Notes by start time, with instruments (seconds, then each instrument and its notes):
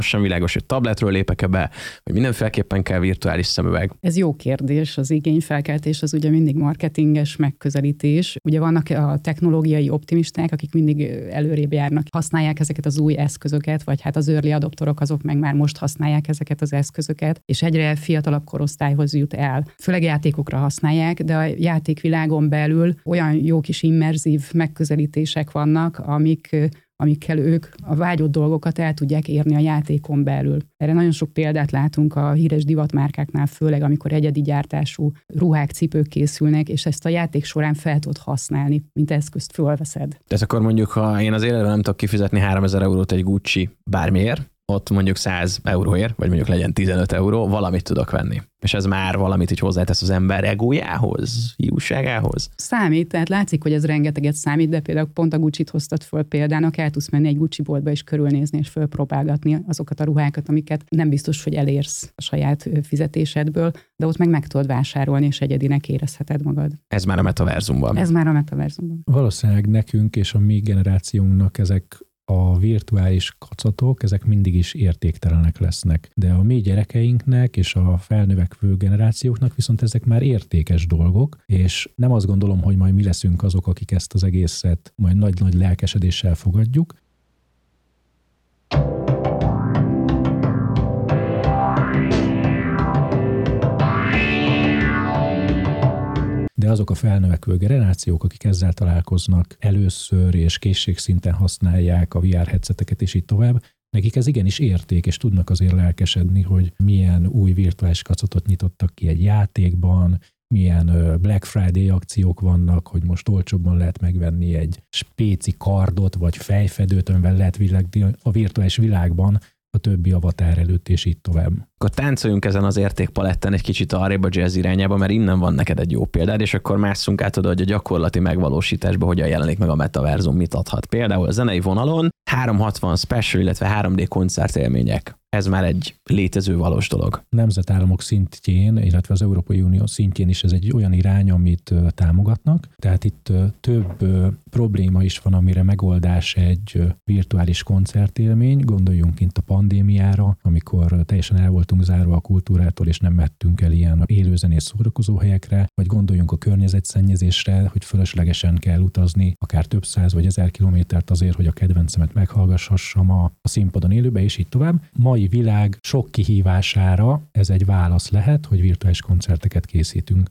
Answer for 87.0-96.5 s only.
88.72 fingered electric bass C2, synth drone C2 G2, overdriven electric guitar C3 E3 G3 C4 E4, kick, floor tom
89.08 mid tom
89.25 floor tom
89.41 fingered electric bass A1, kick
89.75 floor tom
89.91 fingered electric bass E2
90.09 kick
90.25 floor tom
90.42 fingered electric bass A1, mid tom
90.76 kick
90.93 fingered electric bass A1
91.09 overdriven electric guitar C3 E3 G3 C4 E4, floor tom
91.42 fingered electric bass C2, overdriven electric guitar C3 E3 G3 C4 E4, kick, floor tom
91.77 mid tom
91.94 floor tom
92.11 fingered electric bass A1, kick, snare
92.44 floor tom
92.62 fingered electric bass E2
92.79 kick
92.95 floor tom
93.12 fingered electric bass A1, mid tom
93.46 kick
93.62 fingered electric bass A1, mid tom
93.79 overdriven electric guitar C3 E3 G3 C4 E4, floor tom
94.13 fingered electric bass D2, overdriven electric guitar D3 A3 D4 F#4, kick, floor tom
94.47 mid tom
94.64 floor tom
94.81 fingered electric bass C2, kick
95.15 floor tom
95.32 fingered electric bass F#2
95.48 kick
95.65 floor tom
95.82 fingered electric bass C2, mid tom
96.16 kick
96.33 fingered electric bass C2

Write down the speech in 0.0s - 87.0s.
sem világos, hogy tabletről lépek-e be, hogy mindenféleképpen kell virtuális szemüveg. Ez jó kérdés, az igényfelkeltés az ugye mindig marketinges megközelítés. Ugye vannak a technológiai optimisták, akik mindig előrébb járnak, használják ezeket az új eszközöket, vagy hát az early adoptorok azok meg már most használják ezeket az eszközöket, és egyre fiatalabb korosztályhoz jut el. Főleg játékokra használják, de a játékvilágon belül olyan jó kis immerzív megközelítések vannak, amik amikkel ők a vágyott dolgokat el tudják érni a játékon belül. Erre nagyon sok példát látunk a híres divatmárkáknál, főleg amikor egyedi gyártású ruhák, cipők készülnek, és ezt a játék során fel tudod használni, mint eszközt fölveszed. Ez akkor mondjuk, ha én az életben nem tudok kifizetni 3000 eurót egy Gucci bármiért, ott mondjuk 100 euróért, vagy mondjuk legyen 15 euró, valamit tudok venni. És ez már valamit így hozzátesz az ember egójához, hiúságához. Számít, tehát látszik, hogy ez rengeteget számít, de például pont a Gucci-t hoztad föl példának, el tudsz menni egy Gucci boltba és körülnézni és fölpróbálgatni azokat a ruhákat, amiket nem biztos, hogy elérsz a saját fizetésedből, de ott meg meg tudod vásárolni, és egyedinek érezheted magad. Ez már a metaverzumban. Ez már a metaverzumban. Valószínűleg nekünk és a mi generációnknak ezek a virtuális kacatok, ezek mindig is értéktelenek lesznek. De a mi gyerekeinknek és a felnövekvő generációknak viszont ezek már értékes dolgok, és nem azt gondolom, hogy majd mi leszünk azok, akik ezt az egészet majd nagy-nagy lelkesedéssel fogadjuk,